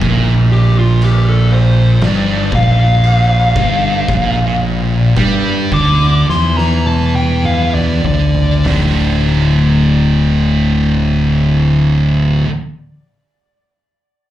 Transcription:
0.01 1.98 A#1 medium
0.01 2.00 A#2 loud
0.01 kick medium
0.01 crash medium
0.52 0.76 G4 medium
0.79 1.02 F4 medium
1.02 1.27 G4 medium
1.02 crash medium
1.29 1.52 A4 medium
1.53 2.01 C5 medium
2.01 2.49 G1 medium
2.01 2.51 G2 loud
2.01 2.52 D5 medium
2.01 snare loud
2.01 crash medium
2.52 3.52 A#1 loud
2.52 3.54 A#2 loud
2.52 4.60 F5 medium
2.52 kick medium
3.04 crash medium
3.56 4.05 G1 medium
3.56 4.08 G2 loud
3.56 kick loud
4.08 5.12 A#1 medium
4.08 5.15 A#2 loud
4.08 kick loud
4.08 crash medium
5.17 5.68 G2 medium
5.17 5.71 G3 loud
5.17 kick loud
5.17 crash medium
5.72 6.24 D2 loud
5.72 6.27 D3 medium
5.72 6.27 D6 loud
5.72 kick loud
6.28 8.01 E2 medium
6.28 8.02 E3 loud
6.28 6.57 C6 medium
6.28 snare medium
6.57 6.85 A#5 medium
6.57 snare medium
6.86 7.14 A5 medium
6.86 high tom medium
7.15 7.44 G5 medium
7.15 high tom medium
7.44 7.74 F5 loud
7.44 mid tom medium
7.74 8.03 D5 medium
7.74 mid tom medium
8.04 8.62 D2 medium
8.04 8.64 D3 medium
8.04 8.64 D5 medium
8.04 floor tom loud
8.35 floor tom medium
8.64 12.43 D1 medium
8.64 12.45 D2 medium
8.64 12.47 A2 medium
8.64 snare medium
8.64 floor tom loud
8.64 open hi-hat medium
8.69 12.49 D3 medium

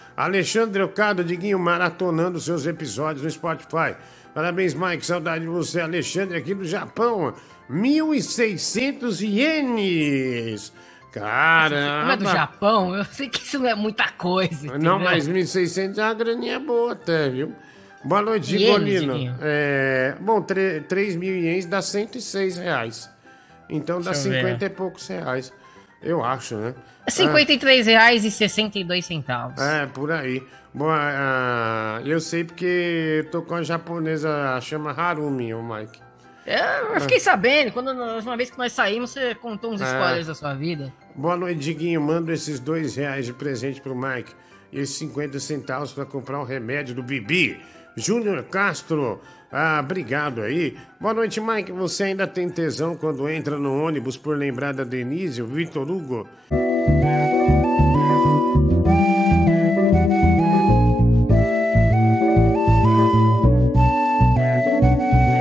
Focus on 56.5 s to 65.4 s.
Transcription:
56.50 57.20 B3 medium
56.50 57.20 E4 medium
56.50 57.20 F#4 medium
56.50 57.21 D5 medium
56.50 57.04 E5 medium
56.87 56.98 D2 medium
57.02 57.24 D3 medium
57.02 57.65 F#5 medium
57.32 57.99 B3 medium
57.32 57.99 E4 medium
57.32 57.99 F#4 medium
57.32 57.39 C#5 medium
57.40 58.02 D5 medium
57.48 57.59 D2 medium
57.64 57.96 A5 medium
57.79 57.89 D2 medium
57.94 58.15 D3 medium
57.94 58.55 B5 medium
58.09 58.75 B3 medium
58.09 58.75 E4 medium
58.09 58.76 F#4 medium
58.09 58.76 D5 medium
58.25 58.35 D3 medium
58.55 58.65 D2 medium
58.70 58.81 F2 medium
58.85 58.96 E2 medium
58.85 59.65 F#3 medium
58.85 59.65 G3 medium
58.85 59.65 E4 medium
58.85 59.65 D5 medium
58.85 59.49 G5 loud
59.31 59.42 E2 medium
59.46 59.68 E3 medium
59.46 59.93 E5 medium
59.76 60.43 G3 medium
59.76 60.43 E4 medium
59.76 60.43 F#4 medium
59.76 60.43 D5 medium
59.92 60.03 E2 medium
59.92 60.07 F#5 medium
60.09 60.41 F#5 medium
60.22 60.33 E2 medium
60.38 60.59 E3 medium
60.38 61.00 G#5 medium
60.52 60.68 G3 medium
60.52 60.68 E4 medium
60.52 60.68 F#4 medium
60.52 60.68 D5 medium
60.68 60.90 A#1 medium
60.68 61.21 A#3 medium
60.68 61.22 D4 medium
60.68 61.22 G#4 medium
60.68 61.22 C5 medium
60.99 61.20 A#1 medium
61.29 61.40 A1 loud
61.29 62.09 A3 medium
61.29 62.09 E4 medium
61.29 62.09 G4 medium
61.29 62.10 D5 medium
61.29 61.94 E5 medium
61.75 61.86 A1 medium
61.90 62.12 A2 medium
61.90 62.57 F#5 medium
62.20 62.87 A3 medium
62.20 62.87 E4 medium
62.20 62.88 G4 medium
62.20 62.28 C#5 medium
62.28 62.91 D5 medium
62.36 62.47 A1 medium
62.55 62.86 A5 medium
62.67 62.78 A1 medium
62.83 63.04 A2 medium
62.83 63.45 B5 medium
62.98 63.44 A3 medium
62.98 63.44 E4 medium
62.98 63.44 G4 medium
62.98 63.44 D5 medium
63.13 63.34 A2 medium
63.43 63.65 B1 loud
63.43 64.50 B3 medium
63.43 64.50 D4 medium
63.43 64.51 A4 medium
63.43 64.51 C#5 medium
63.74 63.85 B1 medium
63.74 64.38 A5 medium
64.20 64.31 B1 medium
64.36 64.57 B2 medium
64.36 64.82 E5 medium
64.65 65.32 B3 medium
64.65 64.73 C#4 soft
64.65 65.33 A4 medium
64.65 65.33 C#5 medium
64.72 65.36 D4 medium
64.82 64.92 B1 medium
64.82 64.96 F#5 medium
64.98 65.40 F#5 medium
65.12 65.23 B1 medium
65.27 65.40 B2 loud

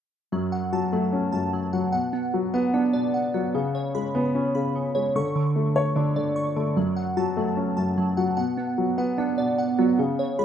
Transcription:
0.32 1.32 F#2 medium
0.32 0.92 F#3 medium
0.52 1.72 F#5 medium
0.72 1.72 F#3 medium
0.72 1.31 A5 medium
0.93 1.52 F#3 medium
0.93 1.93 A3 medium
1.13 1.93 C#4 medium
1.32 1.93 F#2 medium
1.32 1.93 A5 medium
1.53 1.93 F#3 medium
1.73 1.93 F#3 medium
1.73 1.91 F#5 medium
1.92 2.93 B2 medium
1.92 2.53 F#5 loud
2.13 2.73 B3 medium
2.34 3.33 F#3 medium
2.54 3.54 B3 loud
2.54 3.13 F#5 medium
2.74 3.33 B3 medium
2.74 3.54 D4 medium
2.93 3.54 B2 medium
2.93 3.54 D5 medium
3.14 3.54 F#5 medium
3.34 3.54 F#3 medium
3.34 3.54 B3 medium
3.54 4.54 C#3 medium
3.54 4.13 C#3 medium
3.75 4.94 C#5 medium
3.95 4.94 G#3 medium
3.95 4.54 B5 loud
4.15 4.74 C#3 medium
4.15 5.15 B3 loud
4.35 5.15 C#4 medium
4.55 5.15 C#3 medium
4.55 5.15 B5 medium
4.75 5.16 C#3 medium
4.95 5.15 G#3 medium
4.95 5.15 C#5 medium
5.16 6.15 D3 medium
5.16 5.74 C#6 loud
5.36 5.95 D3 medium
5.56 6.55 A3 medium
5.76 6.77 C#5 medium
5.76 6.35 C#6 medium
5.96 6.55 D3 medium
5.96 6.76 D4 medium
6.16 6.77 D3 medium
6.16 6.77 D5 medium
6.36 6.76 C#6 medium
6.56 6.77 D3 medium
6.56 6.76 A3 medium
6.76 7.76 F#2 medium
6.76 7.36 F#3 medium
6.96 8.16 F#5 medium
7.17 8.16 F#3 medium
7.17 7.76 A5 loud
7.37 7.96 F#3 medium
7.37 8.38 A3 medium
7.57 8.38 C#4 medium
7.77 8.38 F#2 medium
7.77 8.37 A5 medium
7.98 8.38 F#3 medium
8.17 8.38 F#3 medium
8.17 8.36 F#5 medium
8.37 9.37 B2 medium
8.37 8.97 F#5 loud
8.57 9.17 B3 medium
8.78 9.77 F#3 medium
8.98 9.99 B3 loud
8.98 9.57 F#5 medium
9.18 9.77 B3 medium
9.18 9.99 D4 medium
9.38 9.99 B2 medium
9.38 9.98 D5 medium
9.58 9.99 F#5 medium
9.78 9.99 F#3 medium
9.78 9.99 B3 medium
9.99 10.45 C#3 medium
10.19 10.45 C#5 medium
10.39 10.45 G#3 medium
10.39 10.45 B5 loud

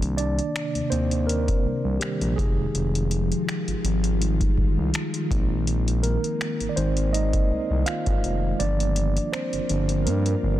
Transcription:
0.00 0.40 C2 loud
0.00 2.35 C3 medium
0.00 0.88 D#3 medium
0.00 8.56 D#3 medium
0.00 0.88 A#3 soft
0.00 2.36 A#3 medium
0.00 0.18 D4 medium
0.00 closed hi-hat medium
0.17 0.88 D4 medium
0.17 0.93 D5 loud
0.17 closed hi-hat medium
0.39 closed hi-hat soft
0.56 finger snap loud
0.56 closed hi-hat medium
0.75 0.82 D#2 medium
0.75 closed hi-hat soft
0.90 1.49 D#2 medium
0.90 1.26 C4 medium
0.90 1.29 C5 loud
0.90 closed hi-hat medium
1.11 closed hi-hat soft
1.27 1.98 A#3 medium
1.27 2.03 A#4 medium
1.27 closed hi-hat medium
1.48 kick medium
1.48 closed hi-hat soft
1.65 1.73 C2 soft
1.85 1.98 C2 medium
2.00 2.36 G3 medium
2.00 2.37 G4 medium
2.00 finger snap loud
2.00 closed hi-hat medium
2.21 2.34 A#1 medium
2.21 closed hi-hat medium
2.36 2.67 F1 loud
2.36 5.28 F3 medium
2.36 3.81 G#3 medium
2.36 2.88 D#4 medium
2.36 5.28 F4 medium
2.36 2.88 G4 medium
2.36 3.79 G#4 medium
2.36 kick loud
2.36 closed hi-hat medium
2.75 3.32 F1 loud
2.75 closed hi-hat medium
2.95 closed hi-hat medium
3.11 closed hi-hat medium
3.32 closed hi-hat soft
3.49 finger snap loud
3.49 closed hi-hat medium
3.68 3.74 G#1 soft
3.68 closed hi-hat soft
3.84 4.42 G#1 medium
3.84 closed hi-hat medium
4.04 closed hi-hat soft
4.20 4.54 G3 soft
4.20 4.54 G#3 soft
4.20 4.54 D#4 medium
4.20 closed hi-hat medium
4.41 kick medium
4.41 closed hi-hat soft
4.58 4.66 C2 soft
4.58 kick loud
4.78 4.91 C2 medium
4.94 finger snap loud
4.94 closed hi-hat medium
5.14 closed hi-hat medium
5.30 6.17 A#1 loud
5.30 5.80 G#3 medium
5.30 8.57 G#3 medium
5.30 8.57 A#3 medium
5.30 5.81 C4 medium
5.30 5.81 D#4 medium
5.30 kick loud
5.30 closed hi-hat medium
5.67 closed hi-hat medium
5.88 closed hi-hat medium
6.03 6.67 A#3 medium
6.03 6.72 A#4 medium
6.03 closed hi-hat medium
6.24 closed hi-hat soft
6.41 finger snap loud
6.41 closed hi-hat medium
6.60 6.67 G#1 medium
6.60 closed hi-hat soft
6.69 6.76 D5 medium
6.76 7.35 G#1 medium
6.76 7.10 G#3 soft
6.76 7.12 C4 medium
6.76 7.10 D#4 medium
6.76 7.14 C5 medium
6.76 closed hi-hat medium
6.97 closed hi-hat soft
7.13 7.83 D#4 medium
7.13 7.89 D#5 loud
7.13 closed hi-hat medium
7.33 kick medium
7.33 closed hi-hat soft
7.51 7.58 C2 soft
7.70 7.84 C2 medium
7.86 8.56 F4 medium
7.86 8.62 F5 loud
7.86 finger snap loud
7.86 closed hi-hat medium
8.06 8.20 G#1 loud
8.06 kick medium
8.06 closed hi-hat medium
8.24 8.52 F1 medium
8.24 closed hi-hat medium
8.60 9.18 G1 loud
8.60 9.66 F3 medium
8.60 10.59 G3 medium
8.60 9.66 A#3 medium
8.60 9.30 D4 medium
8.60 10.59 F4 medium
8.60 10.59 A#4 medium
8.60 9.35 D5 loud
8.60 closed hi-hat medium
8.80 closed hi-hat medium
8.96 closed hi-hat medium
9.17 closed hi-hat soft
9.33 10.03 C4 medium
9.33 10.08 C5 medium
9.33 finger snap loud
9.33 closed hi-hat medium
9.53 9.60 G1 soft
9.53 closed hi-hat soft
9.69 10.08 G1 medium
9.69 10.03 F3 medium
9.69 10.03 A#3 soft
9.69 10.03 D4 medium
9.69 closed hi-hat medium
9.89 closed hi-hat soft
10.05 10.35 G2 loud
10.05 10.59 A#3 medium
10.05 10.59 A#4 medium
10.05 closed hi-hat medium
10.26 closed hi-hat soft
10.43 10.59 G1 medium

